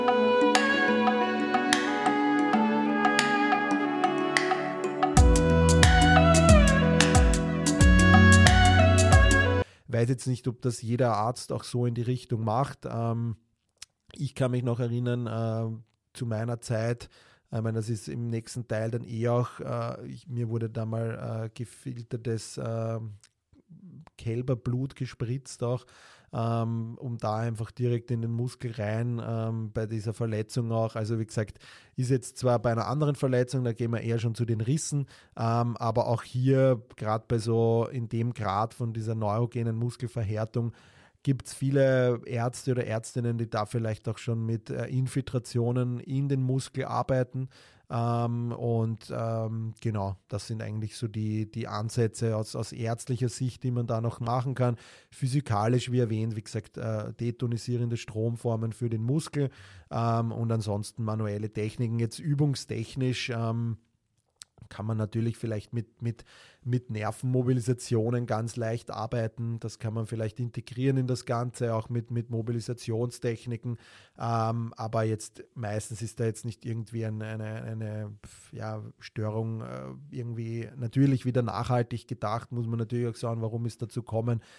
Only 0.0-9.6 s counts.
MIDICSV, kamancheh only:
0, 0, Header, 1, 2, 480
1, 0, Start_track
1, 0, Tempo, 659341
1, 1843, Time_signature, 4, 2, 24, 8
1, 7005, End_track
2, 0, Start_track
2, 0, Title_t, "Kamancheh"
2, 0, Program_c, 0, 110
2, 0, Note_on_c, 0, 71, 102
2, 401, Note_on_c, 0, 73, 100
2, 412, Note_off_c, 0, 71, 0
2, 639, Note_on_c, 0, 71, 93
2, 650, Note_off_c, 0, 73, 0
2, 880, Note_on_c, 0, 66, 86
2, 891, Note_off_c, 0, 71, 0
2, 1359, Note_on_c, 0, 68, 88
2, 1370, Note_off_c, 0, 66, 0
2, 1839, Note_on_c, 0, 69, 91
2, 1849, Note_off_c, 0, 68, 0
2, 2081, Note_on_c, 0, 68, 99
2, 2092, Note_off_c, 0, 69, 0
2, 2758, Note_off_c, 0, 68, 0
2, 2762, Note_on_c, 0, 68, 54
2, 2802, Note_on_c, 0, 66, 77
2, 2813, Note_off_c, 0, 68, 0
2, 3522, Note_off_c, 0, 66, 0
2, 3772, Note_on_c, 0, 71, 98
2, 4247, Note_on_c, 0, 78, 111
2, 4258, Note_off_c, 0, 71, 0
2, 4485, Note_on_c, 0, 76, 108
2, 4496, Note_off_c, 0, 78, 0
2, 4724, Note_on_c, 0, 73, 98
2, 4735, Note_off_c, 0, 76, 0
2, 4960, Note_on_c, 0, 71, 93
2, 4971, Note_off_c, 0, 73, 0
2, 5442, Note_off_c, 0, 71, 0
2, 5679, Note_on_c, 0, 73, 107
2, 6157, Note_on_c, 0, 78, 120
2, 6168, Note_off_c, 0, 73, 0
2, 6398, Note_on_c, 0, 76, 105
2, 6409, Note_off_c, 0, 78, 0
2, 6637, Note_on_c, 0, 73, 94
2, 6648, Note_off_c, 0, 76, 0
2, 6880, Note_on_c, 0, 71, 97
2, 6890, Note_off_c, 0, 73, 0
2, 7005, Note_off_c, 0, 71, 0
2, 7005, End_track
0, 0, End_of_file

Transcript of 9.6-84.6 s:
Weiß jetzt nicht, ob das jeder Arzt auch so in die Richtung macht. Ähm, ich kann mich noch erinnern, äh, zu meiner Zeit, ich meine, das ist im nächsten Teil dann eh auch, äh, ich, mir wurde da mal äh, gefiltertes äh, Kälberblut gespritzt auch, ähm, um da einfach direkt in den Muskel rein ähm, bei dieser Verletzung auch. Also wie gesagt, ist jetzt zwar bei einer anderen Verletzung, da gehen wir eher schon zu den Rissen, ähm, aber auch hier gerade bei so in dem Grad von dieser neurogenen Muskelverhärtung gibt es viele Ärzte oder Ärztinnen, die da vielleicht auch schon mit äh, Infiltrationen in den Muskel arbeiten. Ähm, und ähm, genau, das sind eigentlich so die, die Ansätze aus, aus ärztlicher Sicht, die man da noch machen kann. Physikalisch, wie erwähnt, wie gesagt, äh, detonisierende Stromformen für den Muskel ähm, und ansonsten manuelle Techniken. Jetzt übungstechnisch. Ähm, kann man natürlich vielleicht mit, mit, mit Nervenmobilisationen ganz leicht arbeiten. Das kann man vielleicht integrieren in das Ganze, auch mit, mit Mobilisationstechniken. Ähm, aber jetzt meistens ist da jetzt nicht irgendwie eine, eine, eine ja, Störung äh, irgendwie natürlich wieder nachhaltig gedacht. Muss man natürlich auch sagen, warum ist dazu kommen?